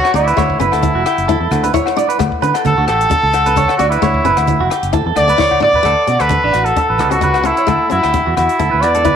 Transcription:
Already playing: trumpet F#4, clean electric guitar C#5
0.04 cross-stick, low agogo
0.14 fingered electric bass D2, nylon-string guitar C#4, trumpet E4, clean electric guitar D5, closed hi-hat
0.27 clean electric guitar B4, closed hi-hat
0.37 fingered electric bass D2, nylon-string guitar A3, clean electric guitar C#5, kick, cross-stick, closed hi-hat, low agogo
0.50 kick
0.60 fingered electric bass F#1, nylon-string guitar C#4, trumpet E4, clean electric guitar B4, closed hi-hat, muted conga, low conga
0.72 fingered electric bass D2, clean electric guitar A4, cross-stick, closed hi-hat, low agogo
0.83 nylon-string guitar E4, kick, closed hi-hat, high conga
0.95 fingered electric bass F#1, clean electric guitar F#4
1.06 clean electric guitar G4, cross-stick, closed hi-hat, low agogo
1.18 fingered electric bass F#1, closed hi-hat
1.28 fingered electric bass D2, nylon-string guitar E4, clean electric guitar A4, kick, closed hi-hat, muted conga
1.40 fingered electric bass E2, clean electric guitar A4
1.51 fingered electric bass D2, cross-stick, closed hi-hat, high conga, low agogo
1.64 nylon-string guitar D4, clean electric guitar B4, closed hi-hat
1.74 nylon-string guitar E4, clean electric guitar C#5, kick, closed hi-hat, high conga
1.86 cross-stick, low agogo
1.97 nylon-string guitar D4, clean electric guitar D5, closed hi-hat, muted conga
2.09 clean electric guitar B4, closed hi-hat
2.19 fingered electric bass D2, nylon-string guitar A3, muted clean electric guitar stroke, kick, cross-stick, closed hi-hat, low agogo
2.32 kick
2.42 fingered electric bass D3, nylon-string guitar C#4, clean electric guitar B4, closed hi-hat
2.54 clean electric guitar A4, cross-stick, closed hi-hat, low agogo
2.65 fingered electric bass D2, nylon-string guitar D4, trumpet A4, kick, closed hi-hat, high conga
2.78 fingered electric bass D2, clean electric guitar F#4
2.88 fingered electric bass A1, clean electric guitar G4, trumpet A4, cross-stick, closed hi-hat, low agogo
3.01 closed hi-hat
3.10 nylon-string guitar D4, clean electric guitar A4, kick, closed hi-hat, muted conga, high conga
3.23 fingered electric bass C#2, clean electric guitar A4
3.33 cross-stick, closed hi-hat, low agogo
3.46 nylon-string guitar C#4, clean electric guitar B4, closed hi-hat
3.56 nylon-string guitar D4, clean electric guitar C#5, kick, closed hi-hat, high conga
3.68 cross-stick, low agogo
3.77 fingered electric bass D2, nylon-string guitar C#4, trumpet F#4, clean electric guitar D5, closed hi-hat
3.90 trumpet E4, clean electric guitar B4, closed hi-hat
4.02 fingered electric bass D2, nylon-string guitar A3, clean electric guitar C#5, kick, cross-stick, closed hi-hat, low agogo
4.14 kick
4.25 fingered electric bass F#1, nylon-string guitar C#4, clean electric guitar B4, closed hi-hat, muted conga, low conga
4.37 fingered electric bass D2, cross-stick, closed hi-hat, low agogo
4.47 nylon-string guitar E4, kick, closed hi-hat, high conga
4.60 fingered electric bass F#1, clean electric guitar F#4
4.70 clean electric guitar G4, cross-stick, closed hi-hat, low agogo
4.83 fingered electric bass F#1, closed hi-hat
4.93 fingered electric bass D2, nylon-string guitar E4, clean electric guitar A4, kick, closed hi-hat
5.06 fingered electric bass E2, clean electric guitar A4
5.16 fingered electric bass D2, trumpet D5, cross-stick, closed hi-hat, high conga, low agogo
5.28 nylon-string guitar D4, clean electric guitar B4, closed hi-hat
5.38 nylon-string guitar E4, clean electric guitar C#5, kick, snare, high conga
5.51 kick, high conga, low agogo
5.60 nylon-string guitar D4, trumpet D5, clean electric guitar D5, mid tom, low conga
5.73 clean electric guitar B4, kick, low conga
5.83 fingered electric bass D2, clean electric guitar A4, muted nylon-string guitar stroke, kick, cross-stick, closed hi-hat, muted conga, low agogo
6.07 fingered electric bass B2, nylon-string guitar C#4, clean electric guitar F#4, closed hi-hat, muted conga
6.19 fingered electric bass D2, clean electric guitar A4, trumpet B4, cross-stick, closed hi-hat, low agogo
6.29 nylon-string guitar D4, kick, closed hi-hat, high conga
6.44 fingered electric bass A1, clean electric guitar D4
6.53 fingered electric bass A1, clean electric guitar F#4, cross-stick, closed hi-hat, low agogo
6.65 trumpet A4, closed hi-hat
6.76 nylon-string guitar D4, clean electric guitar A4, kick, closed hi-hat, muted conga
6.90 fingered electric bass A1, clean electric guitar B4
6.98 fingered electric bass C#2, cross-stick, closed hi-hat, high conga, low agogo
7.11 nylon-string guitar C#4, trumpet F#4, clean electric guitar A4, closed hi-hat
7.21 nylon-string guitar D4, clean electric guitar B4, kick, closed hi-hat, high conga
7.34 cross-stick, low agogo
7.43 nylon-string guitar C#4, trumpet E4, clean electric guitar A4, closed hi-hat
7.57 clean electric guitar C#5, closed hi-hat
7.67 fingered electric bass D2, nylon-string guitar A3, clean electric guitar A4, kick, cross-stick, closed hi-hat, low agogo
7.90 fingered electric bass F#2, nylon-string guitar C#4, trumpet E4, clean electric guitar F#4, closed hi-hat, muted conga
8.03 fingered electric bass D2, clean electric guitar G4, cross-stick, closed hi-hat, low agogo
8.14 nylon-string guitar E4, kick, closed hi-hat, high conga
8.26 fingered electric bass E2, clean electric guitar F#4
8.37 fingered electric bass E2, trumpet E4, clean electric guitar F#4, cross-stick, closed hi-hat, high conga, low agogo
8.49 closed hi-hat
8.59 fingered electric bass D2, nylon-string guitar E4, clean electric guitar A4, kick, closed hi-hat
8.71 fingered electric bass D2, clean electric guitar B4
8.82 fingered electric bass E2, trumpet D5, cross-stick, closed hi-hat, low agogo
8.94 nylon-string guitar D4, clean electric guitar A4, closed hi-hat
9.05 nylon-string guitar E4, clean electric guitar B4, kick, closed hi-hat, high conga

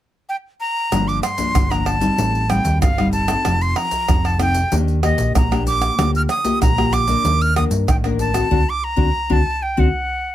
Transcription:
0.29 flute G5
0.60 flute A#5
0.92 fingered electric bass G1, nylon-string guitar G2 F3 A#3 D4, pandeiro, tamborim, shaker, surdo
1.08 flute D6, pandeiro, shaker
1.23 flute C6, pandeiro, tamborim, shaker
1.38 nylon-string guitar F3 A#3 D4, pandeiro, shaker, surdo
1.55 fingered electric bass G1, nylon-string guitar D3, pandeiro, tamborim, shaker, surdo
1.71 nylon-string guitar F3 A#3 D4, flute A#5, pandeiro, tamborim, shaker
1.86 flute A5, pandeiro, tamborim
2.00 nylon-string guitar G3 C4 D#4, pandeiro, shaker, surdo
2.18 fingered electric bass A1, nylon-string guitar A2, pandeiro, shaker, surdo
2.35 pandeiro, shaker
2.49 nylon-string guitar G3 C4 D#4, flute G5, pandeiro, tamborim, shaker, surdo
2.65 fingered electric bass D#2, pandeiro, shaker, surdo
2.81 fingered electric bass G1, nylon-string guitar A2, flute F5, pandeiro, tamborim, shaker, surdo
2.98 nylon-string guitar G3 C4 D#4, pandeiro, tamborim, shaker
3.12 flute A5, pandeiro, shaker
3.28 nylon-string guitar C4 D#4 A4, pandeiro, tamborim, shaker, surdo
3.45 fingered electric bass F1, nylon-string guitar F3, pandeiro, tamborim, shaker, surdo
3.61 flute C6, pandeiro, shaker
3.76 flute A#5, pandeiro, tamborim
3.91 pandeiro, shaker, surdo
4.08 fingered electric bass F1, nylon-string guitar C3 C4 D#4 A4, pandeiro, tamborim, shaker, surdo
4.25 flute A5, pandeiro, tamborim, shaker
4.39 nylon-string guitar C4 D#4 A4, flute G5, pandeiro, tamborim, shaker
4.54 pandeiro, shaker, surdo
4.72 fingered electric bass D#2, nylon-string guitar D#3 A#3 D4 G4, pandeiro, shaker, surdo
4.88 pandeiro, shaker
5.03 nylon-string guitar A#3 G4, flute D#5, pandeiro, tamborim, surdo
5.18 fingered electric bass A#1, pandeiro, shaker, surdo
5.35 fingered electric bass A#1, nylon-string guitar A#2, flute A#5, pandeiro, tamborim, shaker, surdo
5.51 nylon-string guitar A#3 D4 G4, pandeiro, tamborim, shaker
5.67 flute D6, pandeiro, shaker
5.82 pandeiro, tamborim, shaker, surdo
5.98 fingered electric bass D2, nylon-string guitar D3 A#3 F4 G4, pandeiro, tamborim, shaker, surdo
6.15 flute F6, pandeiro, shaker
6.29 flute D#6, pandeiro, tamborim, shaker
6.44 nylon-string guitar A#3 F4 G4, pandeiro, shaker, surdo
6.61 fingered electric bass A#1, nylon-string guitar D3, flute A#5, pandeiro, tamborim, shaker, surdo
6.78 nylon-string guitar A#3 F4 G4, pandeiro, tamborim, shaker
6.93 flute D6, pandeiro, tamborim, shaker
7.08 nylon-string guitar A#3 D4 A#4, pandeiro, shaker, surdo
7.24 fingered electric bass D#2, nylon-string guitar D#3, pandeiro, shaker, surdo
7.41 flute F6, pandeiro, shaker
7.55 nylon-string guitar A#3 D4 A#4, flute D#6, pandeiro, tamborim, shaker, surdo
7.71 fingered electric bass G2, pandeiro, shaker, surdo
7.87 fingered electric bass A1, nylon-string guitar D#3, flute G5, pandeiro, tamborim, shaker, surdo
8.04 nylon-string guitar A#3 D4 A#4, pandeiro, tamborim, shaker
8.19 flute A5, pandeiro, shaker
8.34 nylon-string guitar C4 F#4 A4, pandeiro, tamborim, shaker, surdo
8.51 fingered electric bass D2, nylon-string guitar C4 D4 F#4, surdo
8.69 flute D6
8.84 flute A#5
8.96 fingered electric bass D2, nylon-string guitar C4 D4 F#4, surdo
9.30 fingered electric bass D2, nylon-string guitar C4 D4 F#4, flute A5, surdo
9.62 flute G5
9.77 fingered electric bass D2, nylon-string guitar C4 D4 F#4, flute F#5, surdo

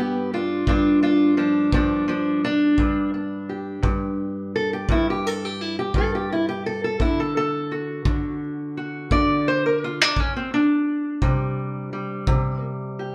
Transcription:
Already playing: steel-string acoustic guitar G2 B3
0.00 steel-string acoustic guitar G4
0.34 steel-string acoustic guitar D4 F4
0.67 steel-string acoustic guitar G2 D4 F4, kick
1.03 steel-string acoustic guitar D4 F4
1.37 steel-string acoustic guitar F3 D4
1.72 steel-string acoustic guitar G2 F3 D4, kick
2.08 steel-string acoustic guitar F3 D4
2.45 steel-string acoustic guitar D4
2.78 steel-string acoustic guitar G2, kick
3.14 steel-string acoustic guitar D4
3.49 steel-string acoustic guitar G4
3.82 steel-string acoustic guitar G2, kick
4.56 steel-string acoustic guitar A4
4.73 steel-string acoustic guitar G4
4.89 steel-string acoustic guitar G2 E4, kick
5.10 steel-string acoustic guitar G4
5.27 steel-string acoustic guitar A4
5.45 steel-string acoustic guitar G4
5.61 steel-string acoustic guitar E4
5.79 steel-string acoustic guitar G4
5.94 steel-string acoustic guitar G2 A4, kick
6.15 steel-string acoustic guitar G4
6.32 steel-string acoustic guitar E4
6.49 steel-string acoustic guitar G4
6.66 steel-string acoustic guitar A4
6.84 steel-string acoustic guitar A4
7.00 steel-string acoustic guitar D3 E4, kick
7.20 steel-string acoustic guitar A4
7.37 steel-string acoustic guitar A4
7.72 steel-string acoustic guitar F#4
8.05 steel-string acoustic guitar D3, kick
8.77 steel-string acoustic guitar F#4
9.11 steel-string acoustic guitar D3 D5, kick
9.48 steel-string acoustic guitar C5
9.66 steel-string acoustic guitar A#4
9.84 steel-string acoustic guitar F4
10.02 steel-string acoustic guitar D4
10.16 steel-string acoustic guitar C#4, kick
10.36 steel-string acoustic guitar C4
10.54 steel-string acoustic guitar D4
11.22 steel-string acoustic guitar C3 G3, kick
11.93 steel-string acoustic guitar G3
12.27 steel-string acoustic guitar C3, kick
12.99 steel-string acoustic guitar G4

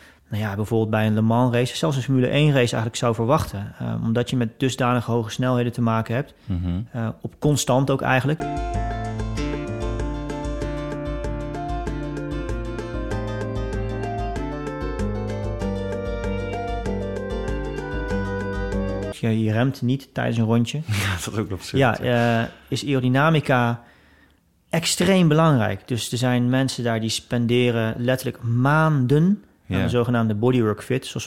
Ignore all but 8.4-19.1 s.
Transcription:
Already playing: nylon-string guitar D3, tenor saxophone F4, flute F5
8.41 nylon-string guitar C4 F4 A4, cavaquinho D4 A4 C5 F5, cross-stick, ride
8.56 cavaquinho A4 C5 F5, kick, ride
8.74 nylon-string guitar A2 C4 F4 A4, tenor saxophone A4, kick, ride
8.91 cavaquinho A4 C5 F5, cross-stick
9.04 cavaquinho D4 A4 C5 F5, ride
9.18 cavaquinho A4 C5 F5, kick, cross-stick, ride
9.35 nylon-string guitar D3 C4 F4 A4, cavaquinho D4 A4 C5 F5, tenor saxophone F4, flute D5, kick, ride
9.53 cavaquinho A4 C5 F5, cross-stick
9.67 nylon-string guitar A2, muted cavaquinho stroke, ride
9.80 nylon-string guitar C4 F4 A4, cavaquinho A4 C5 F5, kick, ride
9.98 nylon-string guitar A2 D3, kick, cross-stick, ride
10.14 cavaquinho A4 C5 F5
10.29 nylon-string guitar C4 F4 A4, cavaquinho D4 A4 C5 F5, flute D5, cross-stick, ride
10.43 cavaquinho A4 C5 F5, kick, ride
10.56 tenor saxophone E4
10.60 nylon-string guitar D3 F3 C4 E4, cavaquinho F4 A4 C5 D5, tenor saxophone F4, kick, cross-stick, closed hi-hat
10.77 cavaquinho A4 C5 D5, closed hi-hat
10.90 nylon-string guitar F3 C4, muted cavaquinho stroke, cross-stick, closed hi-hat
11.05 cavaquinho A4 C5 D5, kick
11.23 nylon-string guitar A2 D3, kick, cross-stick, closed hi-hat
11.40 nylon-string guitar F3 C4, cavaquinho A4 C5 D5, closed hi-hat
11.53 cavaquinho F4 A4 C5 D5, flute F5, cross-stick, closed hi-hat
11.68 cavaquinho A4 C5 D5, kick, closed hi-hat
11.86 nylon-string guitar D3 F3 C4 E4, cavaquinho F4 A4 C5 D5, flute E5, kick, cross-stick, closed hi-hat
12.01 cavaquinho A4 C5 D5, flute D5, closed hi-hat
12.16 flute C5, muted cavaquinho stroke, cross-stick, closed hi-hat
12.31 nylon-string guitar F3 C4 E4, cavaquinho A4 C5 D5, kick, closed hi-hat
12.49 nylon-string guitar A#2, kick, cross-stick, closed hi-hat
12.65 nylon-string guitar F3 C4 E4, cavaquinho A4 C5 D5, closed hi-hat
12.78 cavaquinho F4 A4 C5 D5, flute C5, cross-stick, closed hi-hat
12.93 nylon-string guitar G3 C4 D#4, cavaquinho A4 C5 D5, kick
13.10 nylon-string guitar A2, cavaquinho G4 C5 D#5 A5, tenor saxophone G4, kick, cross-stick, closed hi-hat
13.27 cavaquinho C5 D#5 A5, closed hi-hat
13.41 nylon-string guitar G3 C4 D#4, muted cavaquinho stroke, cross-stick, closed hi-hat
13.55 cavaquinho C5 D#5 A5, kick, closed hi-hat
13.73 nylon-string guitar A2, kick, cross-stick, closed hi-hat
13.89 nylon-string guitar G3 C4 D#4, cavaquinho C5 D#5 A5, closed hi-hat
14.01 cavaquinho G4 C5 D#5, flute F5, cross-stick, closed hi-hat
14.05 cavaquinho A5
14.18 cavaquinho C5 D#5 A5, kick, closed hi-hat
14.35 nylon-string guitar D3 C4 F#4, cavaquinho D4 A4 C5 F#5, tenor saxophone A4, flute E5, kick, cross-stick, closed hi-hat
14.51 cavaquinho A4 C5 F#5, flute D5
14.65 flute C5, muted cavaquinho stroke, cross-stick, closed hi-hat
14.81 nylon-string guitar C4 F#4 A#4, cavaquinho A4 C5 F#5, kick
14.99 nylon-string guitar G#2, kick, cross-stick, closed hi-hat
15.15 nylon-string guitar C4 F#4 A#4, cavaquinho A4 C5 F#5
15.27 cavaquinho D4 A4 C5 F#5, flute D5, cross-stick, closed hi-hat
15.43 nylon-string guitar A#3 F4 A4, cavaquinho A4 C5 F#5, kick, closed hi-hat
15.60 nylon-string guitar G2 G3, cavaquinho G4 A#4 D5 F5, tenor saxophone A#4, kick, cross-stick, closed hi-hat
15.75 cavaquinho A#4 D5 F5, closed hi-hat
15.90 nylon-string guitar A#3 F4, muted cavaquinho stroke, cross-stick, closed hi-hat
16.05 cavaquinho A#4 D5 F5, kick
16.23 nylon-string guitar G2 D3, kick, cross-stick, closed hi-hat
16.37 nylon-string guitar A#3 F4, cavaquinho A#4 D5 F5, closed hi-hat
16.52 cavaquinho G4 A#4 D5 F5, flute F5, cross-stick, closed hi-hat
16.67 cavaquinho A#4 D5 F5, kick, closed hi-hat
16.84 nylon-string guitar G2 G3 A#3 F4 A4, cavaquinho G4 A#4 D5 F5, tenor saxophone G4, flute E5, kick, cross-stick, closed hi-hat
17.00 cavaquinho A#4 D5 F5, flute D5, closed hi-hat
17.16 flute C5, muted cavaquinho stroke, cross-stick, closed hi-hat
17.30 nylon-string guitar A#3 F4 A4, cavaquinho A#4 D5 F5, kick, closed hi-hat
17.48 nylon-string guitar D3, kick, cross-stick, closed hi-hat
17.63 nylon-string guitar A#3 F4 A4, cavaquinho A#4 D5 F5, closed hi-hat
17.76 cavaquinho G4 A#4 D5 F5, flute B4, cross-stick, closed hi-hat
17.91 nylon-string guitar F3 B3 D#4, cavaquinho A#4 D5 F5, kick
18.08 nylon-string guitar G2, cavaquinho F4 G4 B4 D#5, tenor saxophone G4, kick, cross-stick, closed hi-hat
18.25 cavaquinho G4 B4 D#5, closed hi-hat
18.39 nylon-string guitar F3 B3 D#4, muted cavaquinho stroke, cross-stick, closed hi-hat
18.53 cavaquinho G4 B4 D#5, kick, closed hi-hat
18.72 nylon-string guitar G2, flute C#5, kick, cross-stick, closed hi-hat
18.87 nylon-string guitar F3 B3 D#4, cavaquinho G4 B4 D#5, closed hi-hat
19.01 cavaquinho F4 G4 B4 D#5, flute D#5, cross-stick, closed hi-hat

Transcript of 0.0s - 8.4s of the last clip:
nou ja, bijvoorbeeld bij een Le Mans race, zelfs een Formule 1 race eigenlijk zou verwachten. Uh, omdat je met dusdanig hoge snelheden te maken hebt. Mm -hmm. uh, op constant ook eigenlijk.